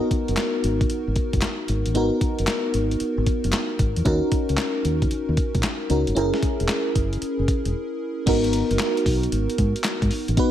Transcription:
Already playing: B3 D#4 F#4 A#4
0.11 kick, closed hi-hat
0.28 F#1, closed hi-hat
0.37 snare, clap, closed hi-hat
0.64 G#1, closed hi-hat
0.81 kick, closed hi-hat
0.90 muted fingered electric bass stroke, closed hi-hat
1.07 G#1
1.16 kick, closed hi-hat
1.33 F#1, kick, closed hi-hat
1.41 snare, clap, closed hi-hat
1.68 G#1, closed hi-hat
1.86 A1, closed hi-hat
1.95 G#1 B3 D#4 F#4 A#4, closed hi-hat
2.21 kick, closed hi-hat
2.39 F#1, closed hi-hat
2.47 snare, clap, closed hi-hat
2.74 G#1, closed hi-hat
2.91 closed hi-hat
3.00 muted fingered electric bass stroke, closed hi-hat
3.18 G#1
3.26 kick, closed hi-hat
3.44 F#1, closed hi-hat
3.52 snare, clap, closed hi-hat
3.79 G#1, kick, closed hi-hat
3.96 E2, closed hi-hat
4.05 D#2 C#4 D#4 F#4 A#4, kick, closed hi-hat
4.32 kick, closed hi-hat
4.49 C#2, closed hi-hat
4.57 snare, clap, closed hi-hat
4.85 D#2, closed hi-hat
5.02 kick, closed hi-hat
5.11 muted fingered electric bass stroke, closed hi-hat
5.29 D#2
5.37 kick, closed hi-hat
5.55 A#1, kick, closed hi-hat
5.63 snare, clap, closed hi-hat
5.90 C#2 C#4 D#4 F#4 A#4, closed hi-hat
6.07 G1, closed hi-hat
6.15 F#1 C#4 E4 G#4 A#4, closed hi-hat
6.34 snare
6.43 kick, closed hi-hat
6.60 E1, closed hi-hat
6.68 snare, clap, closed hi-hat
6.95 F#1, kick, closed hi-hat
7.13 closed hi-hat
7.22 closed hi-hat
7.39 F#1
7.48 kick, closed hi-hat
7.65 E1, closed hi-hat
8.26 G#1 B3 D#4 F#4 A#4, kick, closed hi-hat, crash
8.44 closed hi-hat
8.53 closed hi-hat
8.71 F#1, closed hi-hat
8.79 snare, clap, closed hi-hat
8.97 closed hi-hat
9.06 B1, kick, open hi-hat
9.23 closed hi-hat
9.32 G#1, closed hi-hat
9.50 closed hi-hat
9.58 G#2, kick, closed hi-hat
9.76 closed hi-hat
9.84 snare, clap, closed hi-hat
10.02 G#2, kick, closed hi-hat
10.11 open hi-hat
10.28 A1, closed hi-hat
10.37 B3 D#4 F#4 B4, kick, closed hi-hat

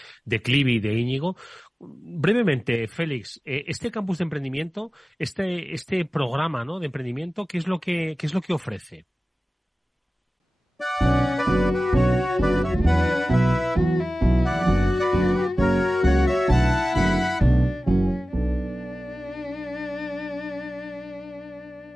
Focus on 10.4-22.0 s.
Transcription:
10.80 D5 F#5
11.01 B1 B2 D3 B3 C#4 F#4
11.38 B4 D5
11.47 F#1 F#2 D3 B3 C#4 F#4
11.74 G4 B4
11.93 B1 B2 D3 B3 C#4 F#4 C#5
12.39 F#1 F#2 D3 B3 C#4 F#4 B4 D5
12.64 C#5 E5
12.68 C#2
12.73 D2
12.79 D#2
12.84 E2 E3 F#3 B3 D4 F#4 B4 F#5
13.28 B1 B2 E3 F#3 B3 E4 F#4
13.32 B4 E5
13.75 E2 E3 F#3 B3 F#4
14.01 E4
14.21 B1 B2 E3 F#3 B3 F#4
14.45 D5 F#5
14.50 D#2
14.56 E2
14.61 F2
14.67 F#1 F#2 D3 F#3 B3 F#4
15.00 B4 D5
15.13 F#1 F#2 D3 F#3 B3 F#4
15.34 G4 B4
15.58 F#1 F#2 C#3 F#3 A#3 F#4 A#4 C#5
16.03 C#2 C#3 F#3 A#3 F#4 C#5 F#5
16.27 C#5 E5
16.47 B1 B2 D3 A3 B3 E4 F#4 A5
16.52 F#5
16.94 F#1 F#2 D3 A3 B3 F#4 F#5 B5
17.41 B1 B2 D3 A3 B3 D4 F#4
17.86 F#1 F#2 E3 F#3 A#3 C#4 F#4
18.33 B1 B3 D4 A4

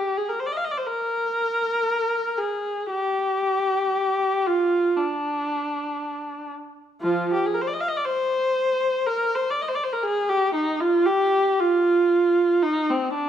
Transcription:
Already playing: G4
0.18 G#4
0.29 A#4
0.40 C5
0.46 D5
0.53 D#5
0.57 F5
0.65 D#5
0.71 D5
0.78 C5
0.87 A#4
2.38 G#4
2.91 G4
4.47 F4
4.97 D4
7.01 F3 F4
7.33 G4
7.46 G#4
7.54 A#4
7.61 C5
7.67 D5
7.73 D#5
7.80 F5
7.88 D#5
7.97 D5
8.05 C5
9.06 A#4
9.35 C5
9.50 D5
9.62 D#5
9.68 C5
9.75 D5
9.84 C5
9.93 A#4
10.04 G#4
10.29 G4
10.54 D#4
10.80 F4
11.05 G4
11.60 F4
12.63 D#4
12.90 C4
13.14 D4

